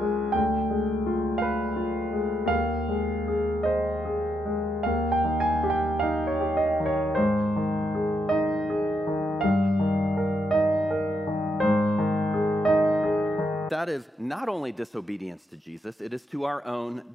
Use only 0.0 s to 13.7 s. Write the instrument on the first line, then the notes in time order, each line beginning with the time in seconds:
grand piano
Already playing: C#2 F4 A#4 G#5 A#5
0.00 G#3
0.32 D2 G5
0.70 G#3
1.06 F4
1.38 B4 F5
1.76 F4
2.13 G#3
2.46 D#2 F5
2.88 G#3
3.28 G#4
3.63 C5 D#5
4.05 G#4
4.46 G#3
4.83 D#2 F5
5.12 G5
5.24 D#3
5.40 G#5
5.64 G4
5.70 G5
5.99 D#4 F5
6.27 C#5
6.41 G4
6.57 D#5
6.80 D#3
6.86 C#5
7.15 G#2 C5
7.56 D#3
7.95 G#4
8.29 D#4 D#5
8.70 G#4
9.07 D#3
9.41 G2 F5
9.79 D#3
10.17 A#4
10.51 D#4 D#5
10.91 A#4
11.27 D#3
11.60 G#2 C5
11.98 D#3
12.34 G#4
12.65 D#4 D#5
13.04 G#4
13.38 D#3